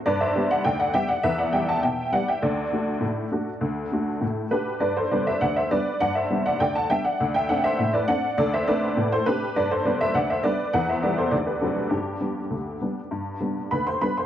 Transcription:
<<
  \new Staff \with { instrumentName = "Honky-tonk piano" } { \time 2/4 \key g \major \tempo 4 = 101 <b' d''>16 <c'' e''>8 <d'' fis''>16 <d'' g''>16 <d'' fis''>16 <e'' g''>16 <d'' fis''>16 | <b' e''>16 <d'' fis''>16 <e'' g''>16 <fis'' a''>16 <e'' g''>8 <d'' fis''>16 <e'' g''>16 | <a' d''>2~ | <a' d''>4 r8 <g' b'>8 |
<b' d''>16 <a' c''>16 <b' d''>16 <c'' e''>16 <d'' fis''>16 <c'' e''>16 <b' d''>8 | <d'' fis''>16 <c'' e''>8 <d'' fis''>16 <d'' g''>16 <fis'' a''>16 <e'' g''>16 <d'' fis''>16~ | <d'' fis''>16 <e'' g''>16 <d'' fis''>16 <c'' e''>8 <b' d''>16 <d'' fis''>8 | <a' d''>16 <c'' e''>16 <b' d''>8. <a' c''>16 <g' b'>8 |
<b' d''>16 <a' c''>16 <b' d''>16 <c'' e''>16 <d'' fis''>16 <c'' e''>16 <b' d''>8 | <b' fis''>16 <c'' e''>16 <b' d''>16 <a' c''>16 <a' d''>16 <g' b'>16 <fis' a'>8 | <d' g'>2~ | <d' g'>4 <b' b''>16 <c'' c'''>16 <b' b''>16 <c'' c'''>16 | }
  \new Staff \with { instrumentName = "Honky-tonk piano" } { \time 2/4 \key g \major g,8 <g b g'>8 d,8 <g b g'>8 | e,8 <g b g'>8 b,8 <g b g'>8 | d,8 <a d' fis'>8 a,8 <a d' fis'>8 | d,8 <a d' fis'>8 a,8 <a d' fis'>8 |
g,8 <g b d'>8 d,8 <g b d'>8 | g,8 <g b d'>8 d,8 <g b d'>8 | d,8 <a c' d'>8 a,8 <a c' d'>8 | d,8 <a c' d'>8 a,8 <a c' d'>8 |
g,8 <g b d'>8 d,8 <g b d'>8 | e,8 <g b g'>8 d,8 <fis c' d'>8 | g,8 <g b d'>8 d,8 <g b d'>8 | g,8 <g b d'>8 d,8 <g b d'>8 | }
>>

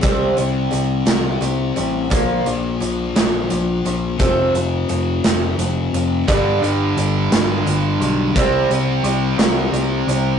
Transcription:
<<
  \new Staff \with { instrumentName = "Distorted electric guitar" } { \clef bass \time 6/8 \key c \dorian \tempo 4. = 58 <c g c'>2. | <bes, f bes>2. | <f, c f>2. | <g, d g>2. |
<c g c'>2. | }
  \new Staff \with { instrumentName = "Steel-string acoustic guitar" } { \clef bass \time 6/8 \key c \dorian <c g c'>8 <c g>8 <c g>8 <c g>8 <c g>8 <c g>8 | <bes, f bes>8 <bes, f>8 <bes, f>8 <bes, f>8 <bes, f>8 <bes, f>8 | <f a c'>8 <f a>8 <f a>8 <f a>8 <f a>8 <f a>8 | <g, d g>8 <g, d>8 <g, d>8 <g, d>8 <g, d>8 <g, d>8 |
<c g c'>8 <c g>8 <c g>8 <c g>8 <c g>8 <c g>8 | }
  \new Staff \with { instrumentName = "Distorted electric guitar" } { \clef bass \time 6/8 \key c \dorian r2. | r2. | r2. | <g, d g>2. |
<c g c'>2. | }
  \new Staff \with { instrumentName = "Picked electric bass" } { \clef bass \time 6/8 \key c \dorian c,8 c,8 c,8 c,8 c,8 a,,8 | bes,,8 bes,,8 bes,,8 bes,,8 bes,,8 bes,,8 | f,,8 f,,8 f,,8 f,,8 f,,8 f,,8 | g,,8 g,,8 g,,8 g,,8 g,,8 b,,8 |
c,8 c,8 c,8 c,8 c,8 c,8 | }
  \new DrumStaff \with { instrumentName = "Drums" } \drummode { \time 6/8 <hh bd>8 hh8 hh8 <hh sn>8 hh8 hh8 | <hh bd>8 hh8 hh8 <hh sn>8 hh8 hh8 | <hh bd>8 hh8 hh8 <hh sn>8 hh8 hh8 | <hh bd>8 hh8 hh8 <hh sn>8 hh8 hh8 |
<hh bd>8 hh8 hh8 <hh sn>8 hh8 hh8 | }
>>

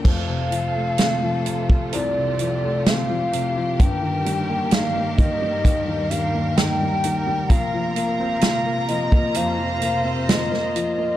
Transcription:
<<
  \new Staff \with { instrumentName = "Violin section" } { \time 4/4 \key f \mixolydian \tempo 4 = 65 r1 | r1 | bes''1 | }
  \new Staff \with { instrumentName = "Soft synth lead" } { \time 4/4 \key f \mixolydian f''2 d''4 f''4 | g''4 f''8 ees''4 f''8 g''4 | f''8 f''4 ees''8 f''4 ees''4 | }
  \new Staff \with { instrumentName = "String section" } { \time 4/4 \key f \mixolydian << { a'2 g'2 | bes'1~ | bes'2 c''2 | } \\ { <c a f'>1 | <g, ees bes>1 | <c bes f'>1 | } >> }
  \new Staff \with { instrumentName = "Felt piano" } { \clef bass \time 4/4 \key f \mixolydian <f,, f,>16 c16 f16 a16 c'16 f16 c16 f16 <c, c>16 c16 f16 a16 c'16 f16 c16 f16 | <g,, g,>16 ees16 g16 bes16 ees'16 g16 ees16 g16 <ees, ees>16 ees16 g16 bes16 ees'16 g16 ees16 g16 | <bes,, bes,>16 f16 bes16 c'16 f'16 bes16 f16 bes16 <f, f>16 f16 bes16 c'16 f'16 bes16 f16 bes16 | }
  \new DrumStaff \with { instrumentName = "Drums" } \drummode { \time 4/4 <cymc bd>8 hh8 <hh sn>8 hh16 bd16 hh8 hh8 <hh sn>8 hh8 | <hh bd>8 hh8 <hh sn>8 <hh bd>8 <hh bd>8 hh8 <hh sn>8 hh8 | <hh bd>8 hh8 <hh sn>8 hh16 bd16 hh8 hh8 <hh sn>16 sn16 hh8 | }
>>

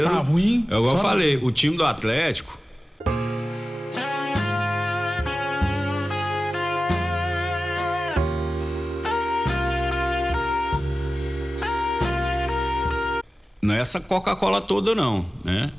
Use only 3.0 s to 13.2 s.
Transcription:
<<
  \new Staff \with { instrumentName = "Upright piano" } { \time 12/8 \key ees \major \tempo 4. = 47 <aes' c'' d'''>1. | <f' g' des''>1. | }
  \new Staff \with { instrumentName = "Tonewheel organ" } { \time 12/8 \key ees \major <d f' aes' c''>1. | <des' f' g' bes'>1. | }
  \new Staff \with { instrumentName = "Lead electric guitar" } { \time 12/8 \key ees \major r4 des'8 f'4 des'4 aes'8 f'2 | r4 bes'8 f'8 f'8 bes'8 r4 bes'8 f'8 bes'8 bes'8 | }
  \new Staff \with { instrumentName = "Fingered electric bass" } { \clef bass \time 12/8 \key ees \major bes,4. aes,4. g,4. f,4. | ees,4. c,4. des,4. c,4. | }
  \new DrumStaff \with { instrumentName = "Drums" } \drummode { \time 12/8 <cymc bd>8 cymr8 <cymr sn>8 <cymr sn>8 cymr8 <bd cymr>8 <bd cymr>8 cymr8 cymr8 <cymr sn>8 cymr8 <cymr sn>8 | <bd cymr>8 cymr8 <cymr sn>8 <cymr sn>8 cymr8 <bd cymr>8 <bd cymr>8 cymr8 cymr8 <cymr sn>8 cymr8 <bd cymr>8 | }
>>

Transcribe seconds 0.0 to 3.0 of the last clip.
Tá ruim, É igual eu falei, o time do Atlético